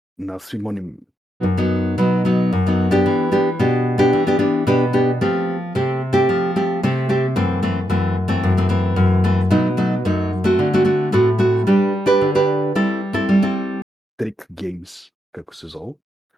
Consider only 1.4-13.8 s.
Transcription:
1.43 F#2
1.57 F#3 B3 D#4
1.98 B2 F#3 B3 D#4
2.25 F#3 B3 D#4
2.53 F#2
2.66 F#3 B3 D#4
2.91 B3 D4 G4
3.06 E3
3.32 B3 D4 G4
3.59 B2 B3 D4 G4
3.98 B3 D4 G4
4.13 E3
4.27 B3 D4 G4
4.39 B3 D4 G4
4.67 B2 B3 D4 G4
4.93 B3 D4 G4
5.21 F3 A3 C4 G4
5.75 C3 A3 C4 G4
6.13 A3 C4 G4
6.29 F3
6.56 A3 C4 G4
6.83 C3 A3 C4 G4
7.09 A3 C4 G4
7.36 F#2 E3 A3 C4
7.62 E3 A3 C4
7.89 F#2 E3 A3 C4
8.28 E3 A3 C4
8.43 F#2
8.57 E3 A3 C4
8.69 E3 A3 C4
8.96 F#2
9.24 E3 A3 C4
9.50 B2 F#3 A3 D#4
9.77 F#3 A3 D#4
10.05 F#2 F#3 A3 D#4
10.44 A3 C4 F#4
10.59 D3
10.74 A3 C4 F#4
10.85 A3 C4 F#4
11.12 A2 A3 C4 F#4
11.39 A3 C4 F#4
11.67 G3 D4 G4 B4
12.06 D4 G4 B4
12.21 D3
12.35 D4 G4 B4
12.75 G3 C4 E4 A4
13.13 C4 E4 A4
13.29 G3
13.42 C4 E4 A4

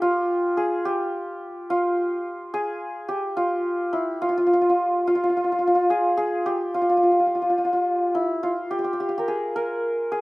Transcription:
Already playing: G4
0.02 F4
0.57 G#4
0.85 G4
1.70 F4
2.54 G#4
3.09 G4
3.37 F4
3.93 E4
4.22 F4
4.29 F4
4.37 F4
4.47 F4
4.53 F4
4.61 F4
4.69 F4
5.07 F4
5.15 F4
5.24 F4
5.30 F4
5.37 F4
5.44 F4
5.52 F4
5.59 F4
5.67 F4
5.75 F4
5.90 G#4
6.17 G#4
6.46 G4
6.74 F4
6.81 F4
6.89 F4
6.97 F4
7.03 F4
7.11 F4
7.20 F4
7.27 F4
7.35 F4
7.42 F4
7.50 F4
7.58 F4
7.65 F4
7.73 F4
8.15 E4
8.43 F4
8.71 G4
8.79 G4
8.84 G4
8.93 G4
9.00 G4
9.09 G4
9.18 G4 A#4
9.28 G#4
9.56 A#4
10.12 G#4

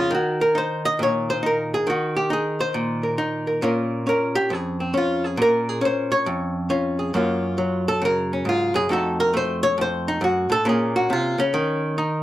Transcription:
Already playing: F2 C#3 F4
0.11 D#3 F#4
0.41 A#4
0.55 D#4 C5
0.85 D#5
0.99 A#2 C#5
1.30 C5
1.43 D#4 A#4
1.74 G#4
1.87 D#3 F#4
2.17 G4
2.30 D#4 G#4
2.60 C5
2.74 A#2
3.03 A#4
3.18 D#4
3.47 A#4
3.62 A#2 C#4 F4 A#4
4.07 C#4 A#4
4.35 G4
4.50 F2 G#4
4.80 C4
4.94 C#4 F4
5.24 G#4
5.37 A#2
5.42 A#4
5.69 G#4
5.81 C#4 C5
6.12 C#5
6.26 F2
6.70 C#4 F4
6.99 G#4
7.14 F#2 F#3 A#3 C#4 F4
7.58 F#3
7.88 A4
8.02 C#3 A#4
8.33 C#4
8.45 G#2 F4
8.74 F#2 G#4
8.89 F2 A3 D#4 F#4 A4
9.20 A#4
9.34 A3 C5
9.63 C#5
9.78 F2 C5
10.08 D#4
10.21 F#2 F#4
10.50 A2 A4
10.65 A#2 A#3 C#4 G#4
10.96 F#4
11.10 C3 F4
11.38 C#3 C#4
11.54 D#3
11.98 D#4

